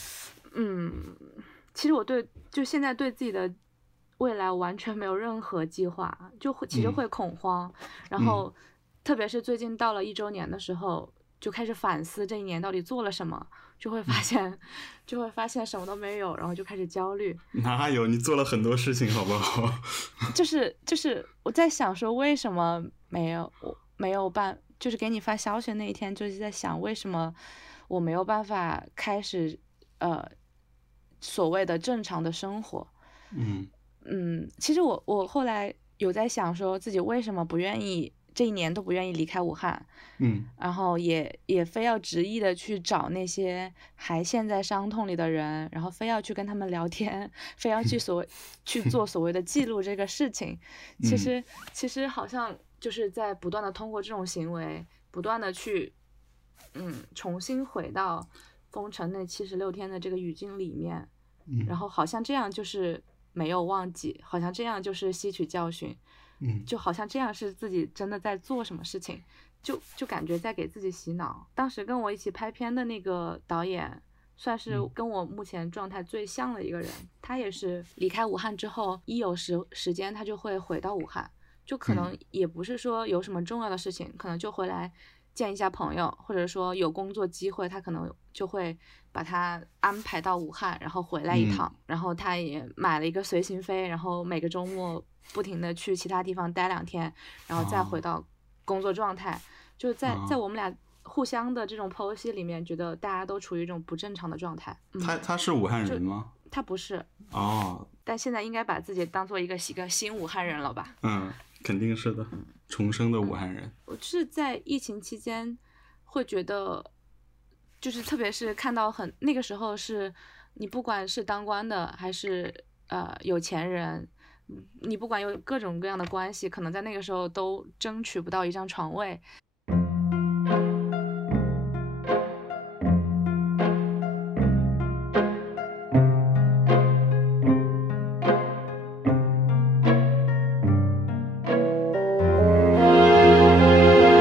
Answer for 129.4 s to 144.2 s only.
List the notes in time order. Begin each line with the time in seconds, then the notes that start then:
129.70 F2 F3
130.12 F4
130.48 G#3 G#4 C5
130.52 F4
130.92 F5
131.32 C2 G#3
131.74 F4
132.10 G#3 F4 G#4 C5
132.50 F5
132.86 F2 F3
133.26 F4
133.62 G#3 F4 G#4 C5
134.02 F5
134.40 C2 G#3
134.80 F4
135.16 G#3 F4 G#4 C5
135.57 F5
135.95 C3
136.35 G#3
136.71 G#3 F4 C5
137.11 G#4
137.47 C3 C4
137.89 G#3
138.26 G#3 F4 C5
138.68 G#4
139.06 C3
139.49 A#3
139.86 A#3 E4 C#5
140.28 A#4
140.66 G2 G3
141.08 A#3
141.48 E3 A#3 E4 C#5
141.93 G3 A#4
142.19 F2
142.24 C4
142.28 F4
142.32 C5
142.37 F2 G#3
142.76 A#3 F4 G#4 C5
143.18 F2
143.56 C4 F4 G#4 C5
143.98 F2 A#3